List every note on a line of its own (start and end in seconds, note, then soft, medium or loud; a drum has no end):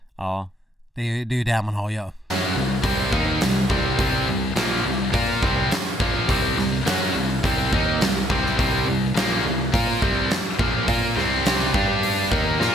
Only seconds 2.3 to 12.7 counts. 2.30 2.53 F#2 medium
2.30 2.53 F#3 loud
2.30 2.54 C#4 loud
2.30 2.54 F#4 loud
2.54 2.82 C2 medium
2.54 2.77 C3 medium
2.54 2.78 G3 medium
2.82 3.11 C2 medium
2.82 3.11 C3 medium
2.82 3.11 G3 loud
2.82 3.11 C4 loud
2.82 kick loud
2.82 open hi-hat medium
3.11 3.39 D#2 medium
3.11 3.40 D#3 medium
3.11 3.40 A#3 medium
3.11 3.41 D#4 loud
3.11 kick loud
3.41 3.68 C2 medium
3.41 3.64 C3 medium
3.41 3.64 G3 medium
3.41 snare loud
3.41 open hi-hat medium
3.70 3.97 C2 loud
3.70 3.97 C3 medium
3.70 3.98 G3 medium
3.70 3.98 C4 medium
3.70 kick loud
3.98 4.26 C2 medium
3.98 4.26 C3 medium
3.98 4.27 G3 medium
3.98 4.27 C4 loud
3.98 kick loud
3.98 open hi-hat medium
4.28 4.54 C2 medium
4.28 4.51 C3 medium
4.28 4.51 G3 medium
4.56 4.83 A#1 medium
4.56 4.84 A#2 medium
4.56 4.84 F3 loud
4.56 4.84 A#3 medium
4.56 snare loud
4.56 open hi-hat medium
4.85 5.12 C2 medium
4.85 5.08 C3 medium
4.85 5.08 G3 medium
5.13 5.41 A#2 medium
5.13 5.41 A#3 medium
5.13 5.42 F4 loud
5.13 5.42 A#4 loud
5.13 kick loud
5.13 open hi-hat medium
5.42 5.69 C2 medium
5.42 5.70 C3 medium
5.42 5.71 G3 medium
5.42 5.71 C4 medium
5.42 kick loud
5.71 muted distorted electric guitar stroke medium
5.71 muted picked electric bass stroke soft
5.71 snare loud
5.71 open hi-hat medium
6.00 6.27 A#1 loud
6.00 6.28 A#2 medium
6.00 6.28 F3 medium
6.00 6.29 A#3 loud
6.00 kick loud
6.29 6.56 C2 loud
6.29 6.56 C3 medium
6.29 6.57 G3 loud
6.29 6.57 C4 loud
6.29 kick loud
6.29 open hi-hat medium
6.58 6.84 C2 medium
6.58 6.80 C3 medium
6.58 6.81 G3 medium
6.58 snare soft
6.85 7.13 F#2 medium
6.85 7.14 F#3 medium
6.85 7.14 C#4 loud
6.85 7.14 F#4 loud
6.85 snare loud
6.85 open hi-hat medium
7.15 7.42 C2 medium
7.15 7.38 C3 medium
7.15 7.38 G3 medium
7.44 7.71 C2 medium
7.44 7.71 C3 medium
7.44 7.72 G3 medium
7.44 7.72 C4 loud
7.44 kick loud
7.44 open hi-hat medium
7.73 7.99 D#2 medium
7.73 8.00 D#3 medium
7.73 8.01 A#3 medium
7.73 8.01 D#4 loud
7.73 kick loud
8.00 8.27 C2 medium
8.00 8.24 C3 medium
8.00 8.25 G3 medium
8.00 snare loud
8.00 open hi-hat medium
8.30 8.57 C2 medium
8.30 8.57 C3 medium
8.30 8.57 G3 medium
8.30 8.58 C4 loud
8.30 kick loud
8.46 snare soft
8.58 8.85 C2 loud
8.58 8.84 C3 medium
8.58 8.85 G3 loud
8.58 8.86 C4 loud
8.58 kick loud
8.58 open hi-hat medium
8.86 9.14 C2 medium
8.86 9.09 C3 medium
8.86 9.10 G3 medium
9.15 9.42 A#1 medium
9.15 9.43 A#2 medium
9.15 9.43 F3 medium
9.15 9.44 A#3 loud
9.15 snare loud
9.15 open hi-hat medium
9.44 9.71 C2 medium
9.44 9.67 C3 medium
9.44 9.67 G3 medium
9.72 10.00 A#2 medium
9.72 10.01 A#3 loud
9.72 10.01 F4 medium
9.72 10.01 A#4 loud
9.72 kick loud
9.72 open hi-hat medium
10.01 10.29 C2 medium
10.01 10.29 C3 medium
10.01 10.30 G3 loud
10.01 10.30 C4 loud
10.01 kick loud
10.30 muted distorted electric guitar stroke medium
10.30 muted picked electric bass stroke soft
10.30 snare loud
10.30 open hi-hat medium
10.59 10.86 A#1 loud
10.59 10.87 A#2 medium
10.59 10.87 F3 medium
10.59 10.86 A#3 loud
10.59 kick loud
10.87 11.15 A#2 loud
10.87 11.16 A#3 medium
10.87 11.16 F4 medium
10.87 11.16 A#4 loud
10.87 kick loud
10.87 open hi-hat medium
11.15 11.70 C2 medium
11.15 11.73 C3 medium
11.15 11.72 G3 medium
11.15 11.73 C4 loud
11.15 snare soft
11.46 snare loud
11.46 open hi-hat medium
11.73 12.28 G2 medium
11.73 12.30 G3 medium
11.73 12.31 D4 medium
11.73 12.31 G4 medium
11.73 kick loud
12.03 open hi-hat medium
12.30 12.59 D#2 medium
12.30 12.59 D#3 medium
12.30 12.58 A#3 medium
12.30 12.59 D#4 medium
12.30 kick loud
12.59 12.75 A#2 medium
12.59 12.75 A#3 medium
12.59 12.75 F4 loud
12.59 12.75 A#4 loud
12.59 snare medium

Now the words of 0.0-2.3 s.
Ja, Det är ju det är där man har att göra.